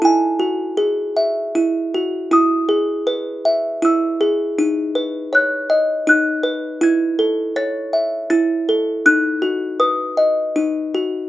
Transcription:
\new Staff \with { instrumentName = "Music box" } { \time 3/4 \key e \major \tempo 4 = 80 << { gis''2~ gis''8 r8 | dis'''2 e'''4~ | e'''4 fis'''4 fis'''4 | gis'''4 a'''4 a'''4 |
fis'''4 dis'''4. r8 | } \\ { e'8 fis'8 gis'8 e''8 e'8 fis'8 | e'8 gis'8 b'8 e''8 e'8 gis'8 | dis'8 b'8 cis''8 dis''8 dis'8 b'8 | e'8 a'8 cis''8 e''8 e'8 a'8 |
dis'8 fis'8 b'8 dis''8 dis'8 fis'8 | } >> }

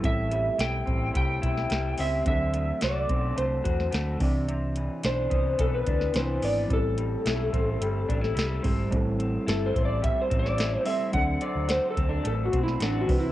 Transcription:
<<
  \new Staff \with { instrumentName = "Electric slide guitar" } { \time 4/4 \key a \minor \tempo 4 = 108 e''4 g''4 g''4. e''8 | e''4 d''4 c''4 r4 | r4 c''4 a'16 b'8. c''8 d''8 | a'2.~ a'8 r8 |
r4 \tuplet 3/2 { a'8 c''8 d''8 e''8 c''8 d''8~ } d''8 e''8 | fis''8 d''8 \tuplet 3/2 { c''8 a'8 d'8 a'8 fis'8 e'8 d'8 fis'8 e'8 } | }
  \new Staff \with { instrumentName = "Reed electric piano" } { \time 4/4 \key a \minor <g c' e' a'>1 | <f fis c' d' a'>2.~ <f fis c' d' a'>8 <e c' d' d''>8~ | <e c' d' d''>2. <e c' d' b'>4 | <g c' e' g' a'>2.~ <g c' e' g' a'>8 <g c' e' g'>8 |
<g c' e' a'>2.~ <g c' e' a'>8 <g c' e' a'>8 | <fis c' d' a'>2.~ <fis c' d' a'>8 <e c' d' b'>8 | }
  \new Staff \with { instrumentName = "Clean electric guitar" } { \time 4/4 \key a \minor a,8 g8 e'8 c'8 g8 e'8 g8 c'8 | d8 a8 fis'8 c'8 a8 fis'8 a8 c8 | c8 e8 d'8 b8 e8 d'8 e8 b8 | a,8 g8 e'8 c'8 g8 d'16 e'16 g8 c'8 |
a,8 c'8 e'8 c'8 g8 c'8 e'8 c'8 | d8 c'8 fis'8 c'8 a8 c'8 fis'8 c8 | }
  \new Staff \with { instrumentName = "Picked electric bass" } { \clef bass \time 4/4 \key a \minor a,,4 b,,8 a,,8 c,8 b,,8 c,8 cis,8 | d,4 c,8 b,,8 c,8 e,8 d,8 c,8~ | c,4 b,,8 c,8 b,,8 d,8 c,8 gis,,8 | a,,4 b,,8 a,,8 g,,8 a,,8 c,8 gis,,8 |
a,,4 g,,8 a,,8. r16 a,,4 r8 | d,8 r16 d,8 r16 d,8 a,,8 b,,8 a,,8 c,8 | }
  \new DrumStaff \with { instrumentName = "Drums" } \drummode { \time 4/4 <hh bd>8 hh8 <hh sn>8 <hh bd>8 <hh bd>8 <hh bd>16 sn16 <hh sn>8 hho8 | <hh bd>8 hh8 <hh sn>8 <hh bd>8 hh8 <hh bd>16 sn16 <hh sn>8 <hho bd>8 | hh8 hh8 <hh sn>8 <hh bd>8 <hh bd>8 <hh bd>16 sn16 <hh sn>8 hho8 | <hh bd>8 hh8 <hh sn>8 <hh bd>8 hh8 <hh bd>16 sn16 <hh sn>8 <hho bd>8 |
<hh bd>8 hh8 <hh sn>8 <hh bd>8 <hh bd>8 <hh bd>16 sn16 <hh sn>8 hho8 | <hh bd>8 hh8 <hh sn>8 <hh bd>8 hh8 <hh bd>16 sn16 <hh sn>8 <hho bd>8 | }
>>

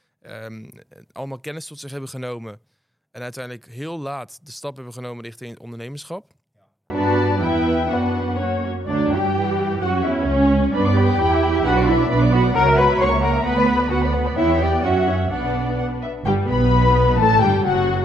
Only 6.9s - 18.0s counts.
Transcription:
<<
  \new Staff \with { instrumentName = "Violin section" } { \time 2/4 \key b \minor \tempo 4 = 130 a''4 g''4 | fis''4 r4 | d''8 g''4. | fis''8 e''8 cis''4 |
d''8 g''4. | fis''8 e''8 d''8 fis''8 | ais''8 b''8 cis'''8 ais''8 | b''4 fis''8 r8 |
e''8 g''8 fis''8 cis''8 | b'4. r8 | \key g \major g''8 b''4. | a''8 g''8 fis''4 | }
  \new Staff \with { instrumentName = "Violin section" } { \time 2/4 \key b \minor << { <b' d''>4 <b' e''>4 | <fis' b'>4 <fis' cis''>8 r8 | d'8 g'4. | fis'8 e'8 cis'4 |
b''16 d'''16 b''16 d'''16 b''16 g''16 b''16 g''16 | b''16 d'''16 b''16 d'''16 b''16 d'''16 b''16 d'''16 | fis''16 ais''16 fis''16 ais''16 fis''16 ais''16 fis''16 ais''16 | fis''16 b''16 fis''16 b''16 fis''16 b''16 fis''16 b''16 |
g''4 fis''4 | fis''4 fis''8 e''8 | \key g \major g'8 b'4. | a'8 g'8 fis'4 | } \\ { r2 | r2 | r2 | r2 |
b'16 d''16 b'16 d''16 g''16 e''16 g''16 e''16 | b'16 d''16 b'16 d''16 b'16 d''16 b'16 d''16 | cis''16 e''16 cis''16 e''16 cis''16 e''16 cis''16 e''16 | b'16 d''16 b'16 d''16 b'16 d''16 b'16 d''16 |
cis''8 d''8 e''4 | d''4 r4 | r2 | r2 | } >> }
  \new Staff \with { instrumentName = "Cello section" } { \time 2/4 \key b \minor d'4 e'4 | d'4 cis'8 fis'8 | d'8 g'4. | fis'8 e'8 cis'4 |
d'8 g'4. | fis'8 e'8 d'8 fis'8 | ais'8 b'8 cis''8 ais'8 | b'4 fis'8 r8 |
e'8 g'8 fis'8 cis'8 | b4. r8 | \key g \major g,8 b,4. | a,8 g,8 fis,4 | }
  \new Staff \with { instrumentName = "Viola section" } { \time 2/4 \key b \minor <b fis'>4 <b e'>4 | <b d'>4 <ais cis'>8 r8 | fis4 e4 | cis'2 |
b4 e'4 | d'4 b4 | fis4 ais4 | b4 b4~ |
b4 cis'4 | d'4. r8 | \key g \major g8 b4. | a8 g8 fis4 | }
  \new Staff \with { instrumentName = "Double bass section" } { \clef bass \time 2/4 \key b \minor g,4 e,4 | fis,4. r8 | d,8 g,4. | fis,8 e,8 cis,4 |
g,4 e,4 | b,,4 b,,4 | cis,4 cis,4 | d,4 d,4 |
e,4 fis,4 | b,,4. r8 | \key g \major g,,8 b,,4. | a,,8 g,,8 fis,,4 | }
>>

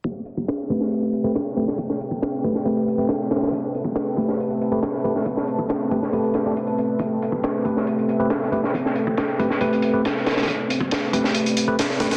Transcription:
<<
  \new Staff \with { instrumentName = "Ambient pad" } { \time 4/4 \key a \minor \tempo 4 = 138 << { g''1~ | g''1 | a''1~ | a''1 |
g''1~ | g''1 | d''1 | } \\ { <a c' a' b'>1~ | <a c' a' b'>1~ | <a c' a' b'>1~ | <a c' a' b'>1~ |
<a c' a' b'>1~ | <a c' a' b'>1~ | <a c' a' b'>1 | } >> }
  \new Staff \with { instrumentName = "Tine electric piano" } { \time 4/4 \key a \minor r4. <a c' g' b'>4~ <a c' g' b'>16 <a c' g' b'>16 r8 <a c' g' b'>16 r16 | r4. <a c' g' b'>16 r16 <a c' g' b'>8. <a c' g' b'>16 r4 | r4. <a c' g' b'>4~ <a c' g' b'>16 <a c' g' b'>16 r8 <a c' g' b'>16 r16 | r4. <a c' g' b'>16 r16 <a c' g' b'>8. <a c' g' d''>16 r4 |
r4. <a c' g' b'>4~ <a c' g' b'>16 <a c' g' b'>16 r8 <a c' g' b'>16 r16 | r4. <a c' g' b'>16 r16 <a c' g' b'>8. <a c' g' b'>16 r4 | r4. <a c' g' b'>4~ <a c' g' b'>16 <a c' g' b'>16 r8 <a c' g' b'>16 r16 | }
  \new DrumStaff \with { instrumentName = "Drums" } \drummode { \time 4/4 <hh bd>8 hh16 bd16 <hh sn>8 <hh bd>16 sn16 hh16 hh16 hh8 <hh sn>16 sn16 hh16 sn16 | <hh bd>16 sn16 hh16 bd16 <hh sn>8 <hh bd>16 sn16 hh16 hh16 hh8 <hh sn>16 sn16 <hh sn>32 <hh sn>32 <hh sn>32 <hh sn>32 | <hh bd>8 hh16 bd16 <hh sn>8 <hh bd>16 sn16 hh16 hh16 hh8 <hh sn>16 sn16 hh16 sn16 | <hh bd>16 sn16 hh16 bd16 <hh sn>8 <hh bd>16 sn16 hh16 hh16 <hh sn>8 hh16 hh16 hh8 |
<hh bd>8 hh16 bd16 <hh sn>8 <hh bd>16 sn16 hh16 hh16 hh8 <hh sn>16 sn16 hh16 sn16 | <hh bd>16 sn16 hh16 bd16 <hh sn>8 <hh bd>16 sn16 hh16 hh16 hh8 <hh sn>16 sn16 <hh sn>32 <hh sn>32 <hh sn>32 <hh sn>32 | <hh bd>8 hh16 bd16 <hh sn>8 <hh bd>16 sn16 hh16 hh16 hh8 <hh sn>16 sn16 <hh sn>16 <hh sn>16 | }
>>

